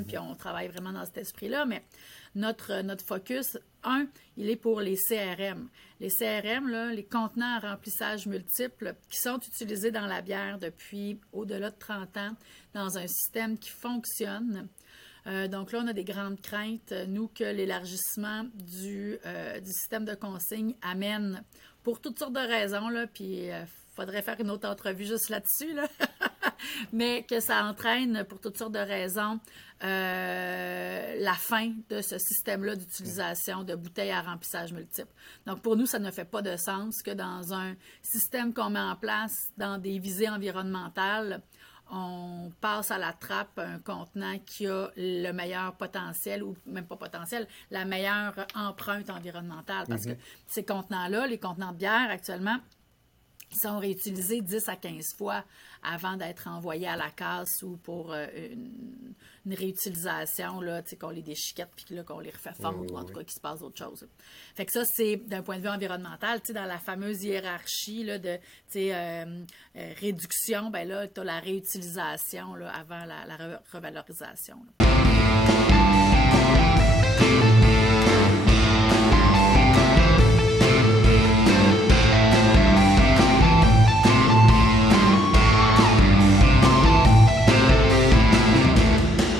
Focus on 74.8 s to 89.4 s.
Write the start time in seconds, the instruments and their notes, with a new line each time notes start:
74.83 distorted electric guitar C3, kick
75.04 distorted electric guitar A2, kick, open hi-hat
75.47 snare, clap, open hi-hat
75.69 distorted electric guitar G2, lead electric guitar A5, kick
75.93 open hi-hat
76.11 distorted electric guitar C3, lead electric guitar G5, kick
76.32 snare, clap, open hi-hat
76.37 lead electric guitar E5
76.55 distorted electric guitar E3, lead electric guitar G5, kick
76.76 distorted electric guitar A2, kick, open hi-hat
76.80 lead electric guitar E5
77.03 lead electric guitar C5
77.18 distorted electric guitar C3, lead electric guitar A4, snare, clap, open hi-hat
77.42 distorted electric guitar A2, lead electric guitar A4
77.62 distorted electric guitar A2, kick, open hi-hat
78.02 distorted electric guitar G2, clap, open hi-hat
78.07 snare
78.26 muted distorted electric guitar stroke
78.47 distorted electric guitar A2, kick, crash
78.90 snare, clap, open hi-hat
79.11 distorted electric guitar G2, lead electric guitar C6, kick
79.34 lead electric guitar A5, open hi-hat
79.52 distorted electric guitar C3, lead electric guitar G5, kick
79.74 lead electric guitar E5, snare, clap, open hi-hat
79.96 distorted electric guitar E3, lead electric guitar C5, kick
80.18 distorted electric guitar A2, lead electric guitar A4, kick, open hi-hat
80.39 lead electric guitar A4
80.60 distorted electric guitar C3, snare, clap, open hi-hat
80.82 distorted electric guitar A2
81.04 distorted electric guitar A2, kick, open hi-hat
81.26 clap
81.46 distorted electric guitar G2, lead electric guitar C5, snare, clap, open hi-hat
81.69 lead electric guitar A4, muted distorted electric guitar stroke
81.89 distorted electric guitar A2, lead electric guitar C5, kick, crash
82.13 lead electric guitar E5
82.32 lead electric guitar C5, snare, clap, open hi-hat
82.54 distorted electric guitar G2, lead electric guitar E5, kick
82.76 lead electric guitar G5, open hi-hat
82.97 distorted electric guitar C3, lead electric guitar E5, kick
83.17 lead electric guitar G5, snare, clap, open hi-hat
83.41 distorted electric guitar E3, lead electric guitar A5, kick
83.62 distorted electric guitar A2, lead electric guitar G5, kick, open hi-hat
83.88 lead electric guitar A5
84.04 distorted electric guitar C3, snare, clap, open hi-hat
84.10 lead electric guitar C6
84.28 distorted electric guitar A2, lead electric guitar A5
84.48 distorted electric guitar A2, lead electric guitar C6, kick, open hi-hat
84.91 distorted electric guitar G2, lead electric guitar C6, snare, clap, open hi-hat
85.14 lead electric guitar C#6, muted distorted electric guitar stroke
85.34 distorted electric guitar A2, kick, crash
85.77 snare, clap, open hi-hat
85.99 distorted electric guitar G2, kick
86.20 open hi-hat
86.41 distorted electric guitar C3, kick
86.62 lead electric guitar C6, snare, clap, open hi-hat
86.84 distorted electric guitar E3, lead electric guitar A5, kick
87.04 distorted electric guitar A2, lead electric guitar G5, kick, open hi-hat
87.27 lead electric guitar E5
87.47 distorted electric guitar C3, lead electric guitar C5, snare, clap, open hi-hat
87.69 distorted electric guitar C3, lead electric guitar A4, kick
87.90 lead electric guitar G4, open hi-hat
88.12 distorted electric guitar A2, lead electric guitar E4, kick, clap
88.32 lead electric guitar E4, snare, clap, open hi-hat
88.54 distorted electric guitar C3, snare
88.65 floor tom
88.75 distorted electric guitar A2 E3 A3, kick, snare, ride
88.98 ride
89.19 snare, clap, ride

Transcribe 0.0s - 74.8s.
Puis on travaille vraiment dans cet esprit-là. Mais notre, notre focus, un, il est pour les CRM. Les CRM, là, les contenants à remplissage multiple, qui sont utilisés dans la bière depuis au-delà de 30 ans dans un système qui fonctionne. Euh, donc là, on a des grandes craintes, nous, que l'élargissement du, euh, du, système de consigne amène, pour toutes sortes de raisons, là, puis il euh, faudrait faire une autre entrevue juste là-dessus, là. mais que ça entraîne, pour toutes sortes de raisons, la fin de ce système-là d'utilisation de bouteilles à remplissage multiple. Donc, pour nous, ça ne fait pas de sens que dans un système qu'on met en place dans des visées environnementales, on passe à la trappe un contenant qui a le meilleur potentiel, ou même pas potentiel, la meilleure empreinte environnementale. Parce que mhm. ces contenants-là, les contenants de bière actuellement, ils sont réutilisés 10 à 15 fois avant d'être envoyés à la casse ou pour euh, une, réutilisation, là, qu'on les déchiquette puis qu'on les refait fondre, ou en tout cas qu'il se passe autre chose. Fait que ça, c'est d'un point de vue environnemental, dans la fameuse hiérarchie là, de euh, euh, réduction, ben là, tu as la réutilisation là, avant la, revalorisation.